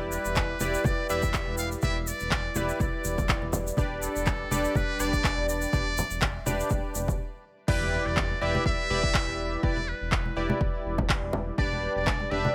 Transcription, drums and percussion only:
0.12 shaker medium
0.25 shaker medium
0.35 kick loud
0.35 clap loud
0.35 low conga medium
0.35 shaker soft
0.60 high conga loud
0.60 shaker medium
0.74 shaker soft
0.84 kick loud
0.84 high conga loud
0.84 shaker soft
1.09 shaker medium
1.23 kick medium
1.23 shaker soft
1.34 kick loud
1.34 clap loud
1.34 shaker soft
1.58 shaker medium
1.72 shaker medium
1.82 kick loud
1.82 high conga medium
1.82 shaker soft
2.07 shaker medium
2.20 shaker soft
2.31 kick loud
2.31 clap loud
2.31 low conga medium
2.31 shaker soft
2.55 high conga loud
2.55 shaker medium
2.69 shaker soft
2.80 kick loud
2.80 high conga loud
2.80 shaker soft
3.05 high conga medium
3.05 shaker medium
3.18 kick medium
3.18 high conga medium
3.18 low conga medium
3.18 shaker soft
3.28 kick loud
3.28 clap loud
3.28 shaker soft
3.42 high conga medium
3.53 low conga medium
3.53 shaker loud
3.67 shaker medium
3.77 kick loud
3.77 high conga medium
3.77 shaker soft
4.02 shaker medium
4.16 shaker soft
4.26 kick loud
4.26 clap medium
4.26 low conga medium
4.26 shaker soft
4.51 high conga medium
4.51 shaker medium
4.64 shaker soft
4.75 kick loud
4.75 high conga loud
4.75 shaker soft
5.00 shaker medium
5.13 kick medium
5.13 shaker medium
5.24 kick loud
5.24 clap loud
5.24 shaker soft
5.49 shaker medium
5.61 shaker soft
5.73 kick loud
5.73 high conga medium
5.73 shaker soft
5.98 low conga medium
5.98 shaker medium
6.10 shaker soft
6.21 kick loud
6.21 clap loud
6.21 low conga medium
6.21 shaker soft
6.47 high conga loud
6.47 shaker medium
6.60 shaker soft
6.70 kick loud
6.70 high conga loud
6.70 shaker soft
6.95 high conga medium
6.95 shaker medium
7.08 kick medium
7.08 high conga medium
7.08 low conga medium
7.08 shaker soft
7.68 kick loud
7.68 crash loud
7.82 high conga medium
8.17 kick loud
8.17 clap loud
8.17 low conga medium
8.30 high conga medium
8.41 high conga medium
8.55 high conga loud
8.66 kick loud
8.91 high conga medium
9.03 kick medium
9.14 kick loud
9.14 clap loud
9.63 kick loud
9.77 high conga medium
10.12 kick loud
10.12 clap loud
10.26 high conga medium
10.36 high conga medium
10.50 high conga loud
10.61 kick loud
10.98 kick medium
10.98 high conga loud
10.98 low conga medium
11.09 kick loud
11.09 clap loud
11.33 low conga loud
11.58 kick loud
11.72 high conga medium
12.07 kick loud
12.07 clap loud
12.07 low conga loud
12.20 high conga medium
12.32 high conga medium
12.45 high conga loud

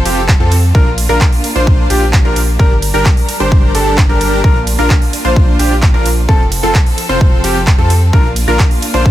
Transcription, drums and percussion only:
0.05 open hi-hat loud
0.05 ride medium
0.29 kick loud
0.29 clap loud
0.52 open hi-hat loud
0.52 ride medium
0.75 kick loud
0.98 open hi-hat loud
0.98 ride medium
1.21 kick loud
1.21 clap loud
1.32 open hi-hat medium
1.44 open hi-hat loud
1.44 ride medium
1.67 kick loud
1.90 open hi-hat loud
1.90 ride medium
2.13 kick loud
2.13 clap loud
2.36 open hi-hat loud
2.36 ride medium
2.59 kick loud
2.82 open hi-hat loud
2.82 ride medium
3.06 kick loud
3.06 clap loud
3.17 open hi-hat medium
3.29 open hi-hat loud
3.29 ride medium
3.52 kick loud
3.75 open hi-hat loud
3.75 ride medium
3.98 kick loud
3.98 clap loud
4.21 open hi-hat loud
4.21 ride medium
4.44 kick loud
4.67 open hi-hat loud
4.67 ride medium
4.90 kick loud
4.90 clap loud
5.02 open hi-hat medium
5.13 open hi-hat loud
5.13 ride medium
5.36 kick loud
5.59 open hi-hat loud
5.59 ride medium
5.82 kick loud
5.82 clap loud
6.06 open hi-hat loud
6.06 ride medium
6.29 kick loud
6.52 open hi-hat loud
6.52 ride medium
6.75 kick loud
6.75 clap loud
6.86 open hi-hat medium
6.98 open hi-hat loud
6.98 ride medium
7.21 kick loud
7.44 open hi-hat loud
7.44 ride medium
7.67 kick loud
7.67 clap loud
7.90 open hi-hat loud
7.90 ride medium
8.13 kick loud
8.36 open hi-hat loud
8.36 ride medium
8.59 kick loud
8.59 clap loud
8.71 open hi-hat medium
8.82 open hi-hat loud
8.82 ride medium
9.06 kick loud

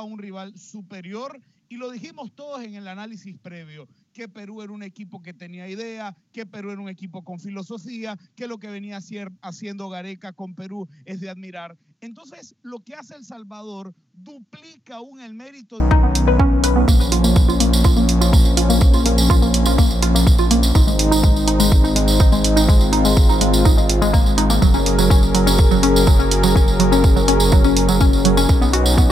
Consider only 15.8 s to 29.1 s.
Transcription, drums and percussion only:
15.91 kick loud
16.15 open hi-hat loud
16.39 kick loud
16.64 open hi-hat loud
16.88 kick loud
16.88 tambourine medium
17.01 tambourine soft
17.12 open hi-hat loud
17.24 tambourine medium
17.36 kick loud
17.36 tambourine medium
17.50 tambourine soft
17.60 open hi-hat loud
17.73 tambourine medium
17.84 kick loud
17.84 tambourine medium
17.97 tambourine soft
18.09 open hi-hat loud
18.21 tambourine medium
18.33 kick loud
18.33 tambourine medium
18.45 tambourine soft
18.57 open hi-hat loud
18.70 tambourine medium
18.81 kick loud
18.81 tambourine medium
18.93 tambourine soft
19.06 open hi-hat loud
19.18 tambourine medium
19.30 kick loud
19.30 tambourine medium
19.42 tambourine soft
19.54 open hi-hat loud
19.66 tambourine medium
19.78 kick loud
19.78 tambourine medium
19.91 tambourine soft
20.03 open hi-hat loud
20.16 tambourine medium
20.27 kick loud
20.27 tambourine medium
20.38 tambourine soft
20.51 open hi-hat loud
20.63 tambourine medium
20.75 kick loud
20.75 tambourine medium
20.88 tambourine soft
20.99 open hi-hat loud
21.12 tambourine medium
21.23 kick loud
21.23 tambourine medium
21.36 tambourine soft
21.48 open hi-hat loud
21.60 tambourine medium
21.72 kick loud
21.72 tambourine medium
21.85 tambourine soft
21.96 open hi-hat loud
22.08 tambourine medium
22.20 kick loud
22.20 tambourine medium
22.32 tambourine soft
22.44 open hi-hat loud
22.57 tambourine medium
22.69 kick loud
22.69 tambourine medium
22.81 tambourine soft
22.93 open hi-hat loud
23.05 tambourine medium
23.17 kick loud
23.17 tambourine medium
23.29 tambourine soft
23.41 open hi-hat loud
23.53 tambourine medium
23.65 kick loud
23.65 tambourine medium
23.78 tambourine soft
23.89 open hi-hat loud
24.02 tambourine medium
24.14 kick loud
24.14 tambourine medium
24.26 tambourine soft
24.38 open hi-hat loud
24.50 tambourine medium
24.62 kick loud
24.62 tambourine medium
24.74 tambourine soft
24.86 open hi-hat loud
24.99 tambourine medium
25.10 kick loud
25.10 tambourine medium
25.23 tambourine soft
25.35 open hi-hat loud
25.47 tambourine medium
25.58 kick loud
25.58 tambourine medium
25.71 tambourine soft
25.83 open hi-hat loud
25.96 tambourine medium
26.07 kick loud
26.07 tambourine medium
26.20 tambourine soft
26.31 open hi-hat loud
26.43 tambourine medium
26.56 kick loud
26.56 tambourine medium
26.68 tambourine soft
26.80 open hi-hat medium
26.92 tambourine medium
27.04 kick loud
27.04 tambourine medium
27.17 tambourine soft
27.28 open hi-hat loud
27.40 tambourine medium
27.52 kick loud
27.52 tambourine medium
27.64 tambourine soft
27.77 open hi-hat loud
27.89 tambourine medium
28.01 kick loud
28.01 tambourine medium
28.13 tambourine soft
28.25 open hi-hat loud
28.37 tambourine medium
28.49 kick loud
28.49 tambourine medium
28.62 tambourine soft
28.73 open hi-hat loud
28.86 tambourine medium
28.98 kick loud
28.98 tambourine medium

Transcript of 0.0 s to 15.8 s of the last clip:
un rival superior y lo dijimos todos en el análisis previo, que Perú era un equipo que tenía idea, que Perú era un equipo con filosofía, que lo que venía haciendo Gareca con Perú es de admirar. Entonces, lo que hace El Salvador duplica aún el mérito